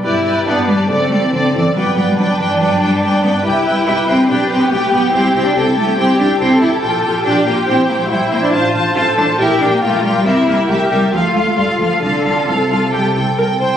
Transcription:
X:1
M:4/4
L:1/16
Q:1/4=140
K:G
V:1 name="Violin section"
d2 d2 d2 d2 d2 d2 d2 d2 | g2 g2 g2 g2 g2 g2 g2 g2 | g2 g2 g2 g2 g2 g2 g2 g2 | g2 g2 g2 g2 g2 g2 g2 g2 |
[K:F] g2 g2 g2 g2 g2 g2 g2 g2 | a2 a2 a2 a2 g2 g2 g2 g2 | e2 e2 e2 e2 f2 f2 f2 f2 | f2 f2 f2 f2 g2 g2 g2 g2 |]
V:2 name="Viola section"
[GB]2 [GB]2 [GB]2 [GB]2 [Ad]2 [Ad]2 [Ad]2 [Ad]2 | [Bd]2 [Bd]2 [Bd]2 [Bd]2 [Bd]2 [Bd]2 [Bd]2 [Bd]2 | [GB]2 [GB]2 [GB]2 [GB]2 [GB]2 [GB]2 [GB]2 [GB]2 | [EG]2 [EG]2 [EG]2 [EG]2 [EG]2 [EG]2 [EG]2 [EG]2 |
[K:F] [FG]2 [FG]2 [FG]2 [FG]2 [Ec]2 [Ec]2 [Ec]2 [Ec]2 | [Fc]2 [Fc]2 [Fc]2 [Fc]2 [GB]2 [GB]2 [GB]2 [GB]2 | [GB]2 [GB]2 [GB]2 [GB]2 [FA]2 [FA]2 [FA]2 [FA]2 | [FA]2 [FA]2 A2 F2 G2 A2 B2 c2 |]
V:3 name="Violin section"
E4 D4 C8 | B,4 D12 | E8 G8- | G4 A4 G4 A4- |
[K:F] A4 G8 E4 | F4 A4 G4 F4 | E4 G4 F8 | A12- A2 z2 |]
V:4 name="Cello section"
z4 B,2 G,2 A,2 G, E, D,2 E,2 | F,2 F, G, F,2 D, E, F,2 G,2 G,2 B,2 | z4 E2 C2 D2 C B, A,2 B,2 | C2 C D C2 A, B, C2 D2 C2 E2 |
[K:F] z4 D2 B,2 C2 B, A, G,2 B, D | z4 F2 D2 E2 D B, A,2 G, G, | C2 B,2 A,2 G,2 F,2 A, A, G,2 F,2 | D,4 C,8- C,2 z2 |]
V:5 name="Double bass section" clef=bass
G,,,2 G,,,2 G,,,2 G,,,2 F,,,2 F,,,2 F,,,2 F,,,2 | G,,,2 G,,,2 G,,,2 G,,,2 G,,,2 G,,,2 G,,,2 G,,,2 | C,,2 C,,2 C,,2 C,,2 B,,,2 B,,,2 B,,,2 B,,,2 | C,,2 C,,2 C,,2 C,,2 C,,2 C,,2 C,,2 C,,2 |
[K:F] B,,,2 B,,,2 B,,,2 B,,,2 B,,,2 B,,,2 B,,,2 B,,,2 | A,,,2 A,,,2 A,,,2 A,,,2 B,,,2 B,,,2 B,,,2 B,,,2 | C,,2 C,,2 C,,2 C,,2 D,,2 D,,2 D,,2 D,,2 | C,,2 C,,2 C,,2 C,,2 C,,2 C,,2 C,,2 C,,2 |]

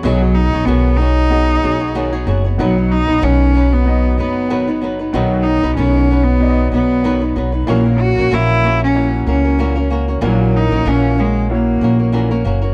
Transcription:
X:1
M:4/4
L:1/16
Q:"Swing 16ths" 1/4=94
K:B
V:1 name="Grand piano"
[B,FGd]4- [B,FGd] z3 [B,FGd]4- [B,FGd] z3 | [B,DFd]4- [B,DFd] z3 [B,DFd]4- [B,DFd] z3 | [B,DFd]4- [B,DFd] z3 [B,DF=d^d]4- [B,DF=d^d] z3 | [A,EFc]4- [A,EFc] z3 [A,EFc]4- [A,EFc] z3 |
[E,A,Fc]4- [E,A,Fc] z3 [A,EFc]4- [A,EFc] z3 |]
V:2 name="Nylon-string guitar"
[B,,D,F,B,FG] [F,B,FG]2 [F,B,FG] [B,,D,F,B,FG]2 [F,B,FG]4 [F,B,FG] [F,B,FG] [B,,D,F,B,FG] [F,B,FG] [F,B,FG] [F,B,FG] | [B,,D,F,B,DB] [F,B,DB]2 [F,B,DB] [B,,D,F,B,DB]2 [F,B,DB]4 [F,B,DB]2 [B,,D,F,B,DB] [F,B,DB] [F,B,DB] [F,B,DB] | [B,,D,F,B,DB]3 [F,B,DB] [B,,D,F,B,DB]2 [F,B,DB]4 [F,B,DB]2 [B,,D,F,B,DB] [F,B,DB] [F,B,DB] [F,B,DB] | [A,,E,A,CFA] [A,CFA]2 [A,CFA] [A,,E,A,CFA]2 [A,CFA]4 [A,CFA] [A,CFA] [A,,E,A,CFA] [A,CFA] [A,CFA] [A,CFA] |
[A,,E,A,CFA]3 [A,CFA] [A,,E,A,CFA]2 [A,CFA]4 [A,CFA] [A,CFA] [A,,E,A,CFA] [A,CFA] [A,CFA] [A,CFA] |]
V:3 name="Cello"
F,2 D2 B,2 D8 z2 | F,2 D2 C3 B,3 B,4 z2 | F,2 D2 C3 B,3 B,4 z2 | A,2 F2 E3 C3 C4 z2 |
F,2 D2 C2 G,2 A,6 z2 |]
V:4 name="Upright bass" clef=bass
B,,,3 B,,, B,,,6 B,,,4 F,,,2 | B,,,3 B,,, B,,,6 F,,,6 | B,,,3 B,,, B,,,6 B,,,4 B,,,2 | A,,,3 A,,, A,,,6 C,,6 |
A,,,3 A,,, A,,,6 A,,,4 F,,,2 |]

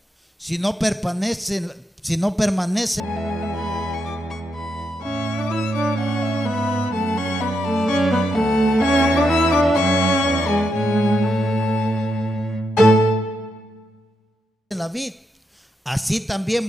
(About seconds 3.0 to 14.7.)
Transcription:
X:1
M:4/4
L:1/16
Q:1/4=122
K:A
V:1 name="Violin"
g12 z4 | c'3 d' e'2 d'2 c'4 b4 | a2 c'2 b2 a2 c'2 b2 a4 | c'3 d' e'2 d'2 c'6 g2 |
g4 a8 z4 | a2 z12 z2 |]
V:2 name="Violin"
g e g e b3 c' d'2 c'2 b4 | e4 c4 f2 e2 e4 | f4 d8 f4 | e12 d4 |
c12- c2 z2 | A2 z12 z2 |]
V:3 name="Viola"
G,12 z4 | C3 D E2 D2 C4 B,4 | A,2 C2 B,2 A,2 C2 B,2 A,4 | C3 D E2 D2 C6 G,2 |
G,4 A,8 z4 | A2 z12 z2 |]
V:4 name="Cello" clef=bass
E,,12- E,,2 z2 | A,,12 G,,4 | F,,8 F,,4 D,,4 | E,,8 F,,4 E,,4 |
A,,12- A,,2 z2 | A,,2 z12 z2 |]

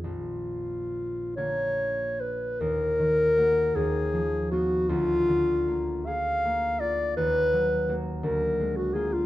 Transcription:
X:1
M:6/8
L:1/16
Q:3/8=53
K:Bbphr
V:1 name="Clarinet"
F6 d4 c2 | B6 A4 G2 | F6 f4 =d2 | c4 z2 B3 G A F |]
V:2 name="Harp"
[B,,,F]6 [=D,B,F]6 | E,,2 E,2 [B,G]2 E,,2 F,2 [CF]2 | =D,,2 =D,2 B,2 A2 B,2 F2 | E,,2 G,2 [B,G]2 =D,,2 A,2 [B,F]2 |]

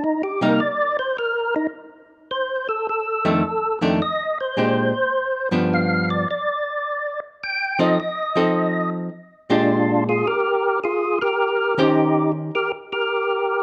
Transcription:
X:1
M:4/4
L:1/8
Q:"Swing" 1/4=106
K:Fdor
V:1 name="Tonewheel organ"
(3E G B d c B E z2 | c =A A3 z e c | c3 z f d d2- | d z g e e3 z |
z [DF]2 [FA] [GB]2 [FA] [GB]- | [GB] [EG]2 z [GB] [GB]3 |]
V:2 name="Hollow-body jazz guitar"
z [C,G,B,E] z6 | z3 [F,,E,=A,D] z [F,,E,A,D] z2 | [B,,A,DG] z2 [G,,F,_CD]3 z2 | z3 [F,CE=A] z [F,CEA]3 |
z [B,,A,DG]3 z4 | z [E,_DGc]3 z4 |]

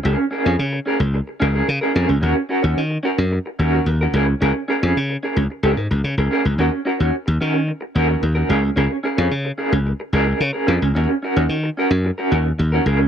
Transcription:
X:1
M:4/4
L:1/16
Q:1/4=110
K:Ebm
V:1 name="Clean electric guitar"
[DAB] z [DAB] [DAd] z2 [DAB] z3 [DAB] [DAB] z [DAB] [DAB] z | [DGB] z [DGB] [DGd] z2 [DGB] z3 [DGB] [DGB] z [DGB] [DAB] z | [DAB] z [DAB] [DAd] z2 [DAB] z2 [DAB] z3 [DAB] [DAB] z | [DGB] z [DGB] [DGd] z2 [DGB] z3 [DGB] [DGB] z [DGB] [DAB] z |
[DAB] z [DAB] [DAd] z2 [DAB] z3 [DAB] [DB] z [DAB] [DAB] z | [DGB] z [DGB] [DGd] z2 [DGB] z2 [DGB] [DGB] z2 [DGB] [DAB] z |]
V:2 name="Slap bass" clef=bass
D,, z2 F,, D,2 z D,,2 z D,,2 D, z F,, D,, | E,, z2 E,, E,2 z G,,2 z E,,2 E,,2 D,,2 | D,, z2 F,, D,2 z D,, z D,, A,, D,, D, D,, z D,, | E,, z2 E,, z E,, E,3 z E,,2 E,,2 D,,2 |
D,, z2 F,, D,2 z D,,2 z D,,2 D, z F,, D,, | E,, z2 E,, E,2 z G,,2 z E,,2 E,,2 D,,2 |]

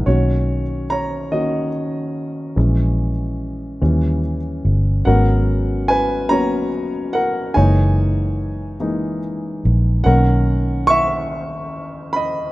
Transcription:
X:1
M:6/8
L:1/8
Q:3/8=48
K:G#m
V:1 name="Grand piano"
[Fc]2 [ca] [Fd]3- | [Fd]4 z2 | [Af]2 [Bg] [ca]2 [Af] | [cg]4- [cg] z |
[Af]2 [ec']3 [db] |]
V:2 name="Grand piano"
[D,A,C] z2 [D,A,C] z2 | [E,G,C] z2 [E,=G,C] z2 | [F,G,B,C]3 [F,A,B,C] z2 | [E,G,A,D]3 [E,G,A,D] z2 |
[D,A,C]6 |]
V:3 name="Fingered electric bass" clef=bass
B,,,6 | A,,,3 D,,2 =G,,, | G,,,6 | F,,,4- F,,, A,,, |
B,,,6 |]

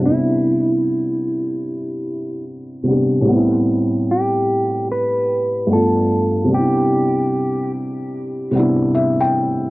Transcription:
X:1
M:4/4
L:1/16
Q:"Swing 16ths" 1/4=74
K:C
V:1 name="Clean electric guitar"
E12 z4 | z4 G4 B4 A4 | G6 z8 z2 |]
V:2 name="Felt piano"
z16 | z16 | z12 e g3 |]
V:3 name="Felt piano"
[C,G,B,DE]12- [C,G,B,DE]2 [C,G,B,DG]2 | [A,,G,B,CE]12 [G,,A,B,DF]4 | [C,G,B,DE]8- [C,G,B,DE]2 [C,G,B,DE]6 |]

